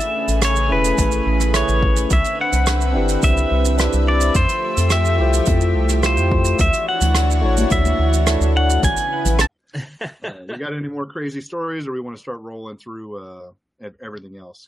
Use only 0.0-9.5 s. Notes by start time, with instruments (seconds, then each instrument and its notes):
Already playing: analog synth pad C#3 A3 G#4 B4, pedal steel guitar E5
0.00 closed hi-hat, shaker
0.28 analog synth bass A1, closed hi-hat, shaker
0.41 pedal steel guitar C#5, cross-stick, closed hi-hat, shaker
0.56 shaker
0.68 analog synth bass E1, tine electric piano A3 C#4 E4 G#4 B4, pedal steel guitar B4
0.84 closed hi-hat, shaker
0.98 analog synth bass A1, kick, closed hi-hat, shaker
1.12 shaker
1.26 analog synth bass A1
1.40 cross-stick, closed hi-hat, shaker
1.53 tine electric piano A3 C#4 E4 G#4 B4, pedal steel guitar C#5, cross-stick, closed hi-hat, shaker
1.68 analog synth bass A1, shaker
1.82 kick
1.96 closed hi-hat, shaker
2.10 analog synth bass C2, analog synth pad D3 C4 E5, pedal steel guitar E5, kick, closed hi-hat, shaker
2.24 closed hi-hat, shaker
2.41 pedal steel guitar F#5
2.52 analog synth bass C2, closed hi-hat, shaker
2.66 cross-stick, closed hi-hat, shaker
2.81 shaker
2.93 analog synth bass G1, tine electric piano C4 D4 E4 G4
2.97 tine electric piano B4
3.09 closed hi-hat, shaker
3.22 analog synth bass C2, pedal steel guitar E5, kick, closed hi-hat, shaker
3.37 shaker
3.51 analog synth bass C2
3.65 closed hi-hat, shaker
3.77 tine electric piano C4 D4 E4 G4 B4, cross-stick, closed hi-hat, shaker
3.93 analog synth bass C2, shaker
4.08 pedal steel guitar D5
4.21 closed hi-hat, shaker
4.34 analog synth bass F2, analog synth pad F3 A3 G4, pedal steel guitar C5, kick, closed hi-hat, shaker
4.49 closed hi-hat, shaker
4.77 analog synth bass F2, closed hi-hat, shaker
4.90 pedal steel guitar E5, cross-stick, closed hi-hat, shaker
5.05 shaker
5.18 analog synth bass C2, tine electric piano A3 E4 F4 G4
5.22 tine electric piano C5
5.33 closed hi-hat, shaker
5.46 analog synth bass F2, kick, closed hi-hat, shaker
5.61 shaker
5.74 analog synth bass C2
5.89 cross-stick, closed hi-hat, shaker
6.03 tine electric piano A3 E4 F4 G4 C5, pedal steel guitar C5, cross-stick, closed hi-hat, shaker
6.17 analog synth bass F2, shaker
6.32 kick
6.45 closed hi-hat, shaker
6.59 analog synth bass D2, analog synth pad E3 D4 F#4 C#5, pedal steel guitar E5, kick, closed hi-hat, shaker
6.73 closed hi-hat, shaker
6.88 pedal steel guitar F#5
7.01 analog synth bass D2, closed hi-hat, low conga, shaker
7.15 cross-stick, closed hi-hat, shaker
7.31 shaker
7.41 analog synth bass A1, tine electric piano A3 D4 E4 F#4
7.46 tine electric piano C#5
7.57 closed hi-hat, high conga, shaker
7.70 analog synth bass D2, pedal steel guitar E5, kick, closed hi-hat, shaker
7.85 high conga, shaker
7.99 analog synth bass D2
8.13 closed hi-hat, shaker
8.27 tine electric piano A3 D4 E4 F#4 C#5, cross-stick, closed hi-hat, shaker
8.41 analog synth bass D2, shaker
8.57 pedal steel guitar F#5
8.69 closed hi-hat, shaker
8.83 analog synth bass A1, analog synth pad C#3 B3 E4 B4, pedal steel guitar G#5, kick, closed hi-hat, shaker
8.97 closed hi-hat, shaker
9.25 analog synth bass A1, closed hi-hat, low conga, shaker
9.39 pedal steel guitar A5, cross-stick, closed hi-hat, shaker